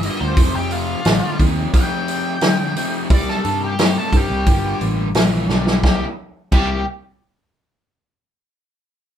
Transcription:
0.03 overdriven electric guitar G2 D3, tonewheel organ B3 F4 A#4, lead electric guitar D#5, open hi-hat
0.20 picked electric bass D2, lead electric guitar C5
0.37 picked electric bass F1, overdriven electric guitar F2 C3, tonewheel organ A3 D#4 G#4, kick, open hi-hat
0.54 picked electric bass F1, lead electric guitar G4
0.71 tonewheel organ A3 D#4 G#4, lead electric guitar F4, open hi-hat
1.05 picked electric bass A1, overdriven electric guitar F2 D3, tonewheel organ A3 D#4 G#4, snare, open hi-hat
1.39 picked electric bass D#2, overdriven electric guitar F2 C3, tonewheel organ A3 D#4 G#4, kick, open hi-hat
1.72 overdriven electric guitar F2 C3, tonewheel organ A3 D#4 G#4, kick, open hi-hat
1.76 lead electric guitar G5
2.07 tonewheel organ A3 D#4 G#4, open hi-hat
2.41 overdriven electric guitar F2 D3, tonewheel organ A3 D#4 G#4, snare, open hi-hat
2.76 overdriven electric guitar F2 C3, tonewheel organ A3 D#4 G#4, open hi-hat
3.10 picked electric bass C2, overdriven electric guitar C3 G3, tonewheel organ A#3 D#4 E4, lead electric guitar D5, kick, open hi-hat
3.29 lead electric guitar A4, snare
3.45 picked electric bass G2, open hi-hat
3.49 tonewheel organ A#3 D#4 E4
3.64 lead electric guitar G4
3.79 overdriven electric guitar C3 A3, tonewheel organ A#3 D#4 E4, snare, open hi-hat
3.99 lead electric guitar A4
4.12 picked electric bass G2, overdriven electric guitar C3 G3, tonewheel organ A#3 D#4 E4, lead electric guitar G4, kick, open hi-hat
4.30 picked electric bass C2
4.46 picked electric bass G1, overdriven electric guitar G2 D3, tonewheel organ A#3 B3 F4, kick, open hi-hat
4.80 picked electric bass A1, tonewheel organ A#3 B3 G4, open hi-hat
5.15 picked electric bass A#1, overdriven electric guitar G2 E3, tonewheel organ A#3 B3 F4, snare, open hi-hat
5.49 picked electric bass B1, overdriven electric guitar G2 D3, tonewheel organ A#3 B3 F4, snare
5.67 snare
5.83 picked electric bass C2, overdriven electric guitar C3 G3 A#3 E4 G4, tonewheel organ A#3 D#4 E4, lead electric guitar G4, kick, snare
6.52 picked electric bass C2, overdriven electric guitar C3 G3 A#3 E4 G4, lead electric guitar G4, kick, crash

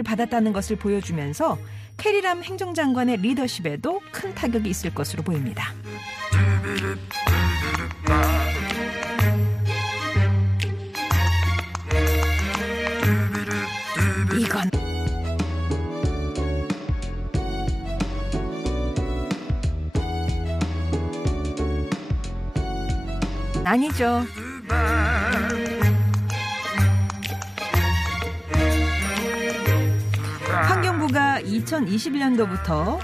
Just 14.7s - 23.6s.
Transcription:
14.73 analog synth bass E2, upright piano E3 B3 D4 G#4, violin section F#5 F#6, kick, closed hi-hat
15.06 kick, closed hi-hat
15.24 violin section E5 E6
15.38 violin section C#5 C#6, cross-stick, snare, closed hi-hat
15.70 upright piano E3 B3 D4 G#4, closed hi-hat
15.90 violin section D5 D6
16.03 analog synth bass D2, upright piano D3 A3 C#4 F#4, kick, closed hi-hat
16.35 analog synth bass D2, upright piano D3 A3 C#4 F#4, violin section C#5 C#6, closed hi-hat
16.70 cross-stick, snare, closed hi-hat
16.89 kick
17.02 analog synth bass F1, closed hi-hat
17.34 analog synth bass F#1, upright piano E3 A3 C#4 F#4, violin section F#5 F#6, kick, closed hi-hat
17.67 kick, closed hi-hat
17.86 violin section E5 E6
17.99 violin section C#5 C#6, cross-stick, snare, closed hi-hat
18.32 upright piano E3 A3 C#4 F#4, closed hi-hat
18.51 violin section D5 D6
18.64 analog synth bass B1, upright piano D3 B3 C#4 F#4, closed hi-hat
18.96 analog synth bass B1, upright piano D3 B3 C#4 F#4, violin section E5 E6, kick, closed hi-hat
19.31 cross-stick, snare, closed hi-hat
19.49 kick
19.63 analog synth bass D#2, kick, closed hi-hat
19.95 analog synth bass E2, upright piano E3 B3 D4 G#4, violin section F#5 F#6, kick, closed hi-hat
20.28 kick, closed hi-hat
20.45 violin section E5 E6
20.60 violin section C#5 C#6, cross-stick, snare, closed hi-hat
20.92 upright piano E3 B3 D4 G#4, closed hi-hat
21.11 violin section D5 D6, closed hi-hat
21.25 analog synth bass D2, upright piano D3 A3 C#4 F#4, kick, closed hi-hat
21.45 closed hi-hat
21.57 analog synth bass D2, upright piano D3 A3 C#4 F#4, violin section C#5 C#6, closed hi-hat
21.92 cross-stick, snare, closed hi-hat
22.10 kick
22.24 analog synth bass F1, closed hi-hat
22.56 analog synth bass F#1, upright piano E3 A3 C#4 F#4, violin section F#5 F#6, kick, closed hi-hat
22.89 kick, closed hi-hat
23.07 violin section E5 E6
23.21 violin section C#5 C#6, cross-stick, snare, closed hi-hat
23.54 upright piano E3 A3 C#4 F#4, closed hi-hat

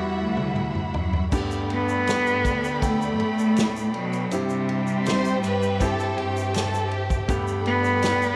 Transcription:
Already playing: cello G3, grand piano G3 E4 F#4 G4, string section E4 E5 F#5 B5
0.18 cello section D2
0.37 high tom
0.56 mid tom
0.75 mid tom
0.94 cello section F#2, floor tom
1.13 floor tom
1.31 cello section G2, grand piano G2 D3 A3 B3 G4, string section A4 D5 G5 B5, kick, crash, shaker
1.51 shaker
1.70 cello B3, ride
1.89 shaker
2.07 snare, ride, shaker
2.27 shaker
2.45 cello section D2, kick, ride, shaker
2.64 shaker
2.82 grand piano A3 B3 G5, kick, ride, shaker
2.86 cello A3
3.02 shaker
3.20 cello section A2, ride
3.39 shaker
3.57 snare, ride, shaker
3.76 shaker
3.94 cello section B2, cello F#3, ride
4.13 ride, shaker
4.31 grand piano G2 C4 E4 G4, cello section C3, cello G3, string section C4 G4 E5 G5, ride, shaker
4.50 shaker
4.69 ride
4.87 shaker
5.06 violin section C5, snare, ride, shaker
5.25 shaker
5.44 cello section G2, violin section B4, ride, shaker
5.62 shaker
5.80 grand piano C4 E4 G4, violin section A4, kick, ride, shaker
6.00 shaker
6.18 cello section G2, violin section G4, ride
6.37 shaker
6.54 violin section A4, snare, ride, shaker
6.74 shaker
6.91 violin section G4, ride
7.10 kick, shaker
7.28 cello section G2, grand piano G2 D3 A3 B3 G4, string section A4 D5 G5 B5, kick, ride, shaker
7.47 shaker
7.66 cello B3, ride
7.84 shaker
8.02 snare, ride, shaker
8.22 shaker

